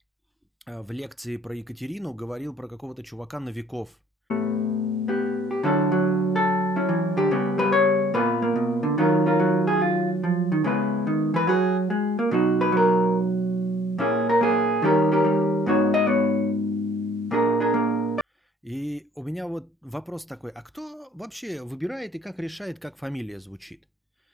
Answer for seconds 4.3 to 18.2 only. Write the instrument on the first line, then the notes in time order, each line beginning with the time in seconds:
hollow-body jazz guitar
Already playing: A2 E3 A3 B3 G4 B4
5.08 B3 G4
5.51 G4
5.63 D3 F#3 C#4 E4 A4
5.92 F#3
6.36 A4
6.76 C#4 E4
6.89 E3
7.17 D3 G4
7.31 C#3 G3 B3
7.58 G3 B4
7.72 C#5
8.14 A#2 A#3 B3 F4 B4
8.42 A#3
8.56 B2
8.83 D3
8.98 D#3 F#3 C#4 F4 A#4
9.26 C#4 F4 A#4
9.40 F#3
9.67 G#4
9.82 F4
10.24 F3
10.52 D#3
10.64 C#3 G#3 B3 E4 B4
11.07 D#3
11.34 E3 B4
11.47 F#3 F#4 G#4
11.90 G#3
12.19 A#3
12.31 B2 F#3 D#4 F#4
12.61 B4
12.72 F#3
12.77 A#4
13.98 A#2 A#3 C#4 E4 G#4
14.29 A#4
14.41 A#3 G#4
14.82 D#3 G3 C#4 G4 A#4
15.12 C#4 G4 A#4
15.24 G3
15.66 G#2 B3 D#4 F#4 C#5
15.94 D#5
16.07 B3 C#5
17.31 A#2 A#3 D4 G#4 A#4
17.60 D4 G#4 A#4
17.74 A#3